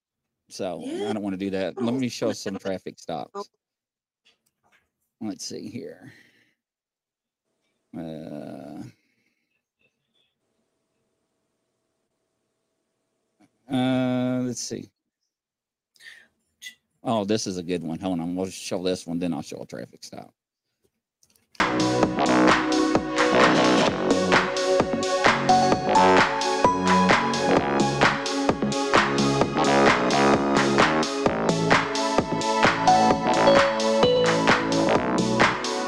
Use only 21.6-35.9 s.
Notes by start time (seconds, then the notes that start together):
Already playing: B1 B3 C#4 D#4 F#4 B4 C#5
21.80 B1, open hi-hat
22.03 kick
22.16 C#2
22.26 B1, open hi-hat
22.49 B1, kick, clap
22.72 open hi-hat
22.95 kick, reverse cymbal
23.18 clap, open hi-hat
23.32 B1
23.41 clap, high tom
23.55 B1, snare
23.64 open hi-hat
23.78 B1, snare
23.87 F#1 C#4 F#4 A4, kick
24.10 F#2, open hi-hat
24.34 kick, clap
24.57 open hi-hat
24.80 kick
24.93 F#1
25.03 open hi-hat
25.12 G#5
25.26 F#1, kick, clap
25.49 F#1 F#5, open hi-hat
25.62 F#5
25.72 kick
25.85 G#1
25.95 F#2 A5, open hi-hat
26.09 A5
26.18 kick, clap
26.41 open hi-hat
26.64 F#2 B5, kick
26.87 clap, open hi-hat
27.11 F#1, kick, clap
27.34 open hi-hat
27.47 F#1
27.57 C#2 C#4 G#4 E5, kick
27.80 C#2, open hi-hat
28.00 G#4, kick, clap
28.26 open hi-hat
28.49 kick
28.62 C#2 D#6
28.72 open hi-hat
28.95 C#2, kick, clap
29.18 C#2, open hi-hat
29.41 kick
29.55 D#2
29.64 C#2, open hi-hat
29.87 B1, kick, clap
30.11 C#2, open hi-hat
30.34 kick
30.57 C#2, clap, open hi-hat
30.80 D#2, kick, clap
31.03 open hi-hat
31.26 A1 A3 E4 A4 C#5, kick
31.37 E5
31.49 A1, open hi-hat
31.72 kick, clap
31.77 B5
31.95 open hi-hat
32.18 kick
32.32 A1
32.41 open hi-hat
32.64 A1, kick, clap
32.87 A1 F#5, open hi-hat
33.01 F#5
33.11 kick
33.24 B1
33.34 A1, open hi-hat
33.47 C#5
33.57 kick, clap
33.80 open hi-hat
34.03 A1 B4, kick
34.16 B4
34.26 clap, open hi-hat
34.49 A1, kick, clap
34.72 open hi-hat
34.85 A1
34.95 B1 B3 C#4 D#4 B4, kick
35.14 B1 F#4, open hi-hat
35.41 kick, clap
35.64 open hi-hat